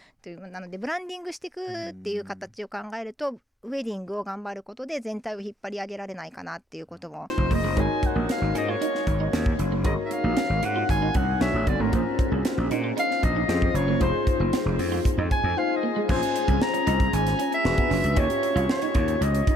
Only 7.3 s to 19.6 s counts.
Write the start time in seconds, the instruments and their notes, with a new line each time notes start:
Already playing: tine electric piano D#4 F4 G#4 C5, soprano saxophone C5
7.38 slap bass F#1, kick
7.51 slap bass F1, clean electric guitar A#3, soprano saxophone D#5, kick, open hi-hat
7.64 slap bass F#1, clean electric guitar G#3
7.75 slap bass G#1, clean electric guitar G#3, tine electric piano D#4 F#4 A#4 C#5, kick, closed hi-hat
7.80 soprano saxophone G#5
8.03 soprano saxophone F#5, muted clean electric guitar stroke, kick, closed hi-hat
8.16 slap bass A#1, clean electric guitar A#3
8.29 soprano saxophone F5, muted clean electric guitar stroke, snare, closed hi-hat
8.41 slap bass G#1
8.55 slap bass G#2, clean electric guitar C#4, soprano saxophone D#5, closed hi-hat
8.68 clean electric guitar F4, soprano saxophone C#5
8.81 clean electric guitar D#4, closed hi-hat
8.95 snare
9.07 slap bass G#1, muted clean electric guitar stroke, kick, closed hi-hat
9.20 clean electric guitar D#4
9.33 slap bass D#2, clean electric guitar C#4, snare, closed hi-hat
9.46 kick
9.59 slap bass F#1, muted clean electric guitar stroke, closed hi-hat
9.72 clean electric guitar A#3
9.84 slap bass G#1, clean electric guitar G#3, tine electric piano D#4 F#4 A#4 C#5, soprano saxophone D#5, kick, closed hi-hat
10.05 soprano saxophone E5
10.11 soprano saxophone F5, muted clean electric guitar stroke, closed hi-hat
10.24 slap bass A#1, clean electric guitar A#3
10.37 clean electric guitar C#4, snare, closed hi-hat
10.50 slap bass G#1
10.63 slap bass G#2, soprano saxophone F#5, muted clean electric guitar stroke, closed hi-hat
10.76 clean electric guitar F4
10.89 slap bass G#1, soprano saxophone G#5, muted clean electric guitar stroke, kick, closed hi-hat
11.02 clean electric guitar D#4
11.14 slap bass C2, clean electric guitar C#4, soprano saxophone F#5, kick, closed hi-hat
11.41 slap bass B1, tine electric piano D4 F#4 A4 C#5, soprano saxophone E5, muted clean electric guitar stroke, snare, closed hi-hat
11.54 slap bass A1
11.67 slap bass F#1, clean electric guitar B3, soprano saxophone D5, kick, closed hi-hat
11.79 slap bass G#1, clean electric guitar A3, soprano saxophone A#4
11.92 slap bass A#1, clean electric guitar A#3, tine electric piano C#4 F4 G#4 C5, kick, closed hi-hat
12.19 muted clean electric guitar stroke, kick, closed hi-hat
12.32 slap bass C2, clean electric guitar C#4
12.45 muted clean electric guitar stroke, snare, closed hi-hat
12.58 slap bass A#1
12.71 slap bass A#2, clean electric guitar D#4, closed hi-hat
12.84 clean electric guitar F4
12.97 clean electric guitar D#4, soprano saxophone F5, closed hi-hat
13.11 snare
13.23 slap bass A#1, soprano saxophone D#5, muted clean electric guitar stroke, kick, closed hi-hat
13.36 clean electric guitar D#4
13.48 slap bass F2, tine electric piano C#4 F4 G#4 C5, clean electric guitar C#4, snare, closed hi-hat
13.62 kick
13.74 slap bass F#1, soprano saxophone C#5, muted clean electric guitar stroke, closed hi-hat
13.88 clean electric guitar A#3
14.00 slap bass F1, clean electric guitar G#3, tine electric piano D#4 F4 G#4 C5, soprano saxophone C5, kick, closed hi-hat
14.27 soprano saxophone C5, muted clean electric guitar stroke, kick, closed hi-hat
14.40 slap bass F#1, clean electric guitar A#3
14.53 clean electric guitar C4, snare, closed hi-hat
14.66 slap bass F1
14.79 slap bass F2, muted clean electric guitar stroke, open hi-hat
14.92 clean electric guitar F4
15.05 muted clean electric guitar stroke, kick, closed hi-hat
15.18 slap bass F2, clean electric guitar D#4
15.31 clean electric guitar C4, soprano saxophone G#5, kick, closed hi-hat
15.44 slap bass F2
15.57 tine electric piano D#4 F4 G#4 C5, soprano saxophone F5, muted clean electric guitar stroke
15.76 soprano saxophone D#5
15.83 clean electric guitar A#3
15.96 clean electric guitar G#3
16.09 slap bass A#1, clean electric guitar A#3, tine electric piano C#4 F4 G#4 C5, soprano saxophone G#5, kick, crash
16.23 closed hi-hat
16.35 muted clean electric guitar stroke, closed hi-hat
16.48 slap bass C2, clean electric guitar C#4, kick, closed hi-hat
16.61 soprano saxophone A#5, muted clean electric guitar stroke, snare
16.74 clean electric guitar C#4, closed hi-hat
16.87 slap bass C2, clean electric guitar D#4, closed hi-hat
17.00 kick, closed hi-hat
17.13 slap bass G#1, soprano saxophone G#5, closed hi-hat
17.27 snare, closed hi-hat
17.39 clean electric guitar C#4, closed hi-hat
17.52 soprano saxophone E5, closed hi-hat
17.65 slap bass E1, tine electric piano D4 F#4 G#4 B4, muted clean electric guitar stroke, snare
17.78 clean electric guitar B3, kick, closed hi-hat
17.90 slap bass F#1, clean electric guitar C#4, snare, open hi-hat
18.04 slap bass C#2, closed hi-hat
18.15 slap bass D#2, tine electric piano C#4 F4 G4 C#5, clean electric guitar D#4, kick, closed hi-hat
18.19 soprano saxophone C#5
18.30 closed hi-hat
18.43 muted clean electric guitar stroke, closed hi-hat
18.55 slap bass C2, clean electric guitar F4, closed hi-hat
18.69 soprano saxophone C#5, muted clean electric guitar stroke, snare
18.82 clean electric guitar D#4, closed hi-hat
18.95 slap bass D#2, clean electric guitar F4, kick, closed hi-hat
19.08 closed hi-hat
19.21 slap bass C#2, soprano saxophone D#5, closed hi-hat
19.35 closed hi-hat
19.47 clean electric guitar D#4, kick, closed hi-hat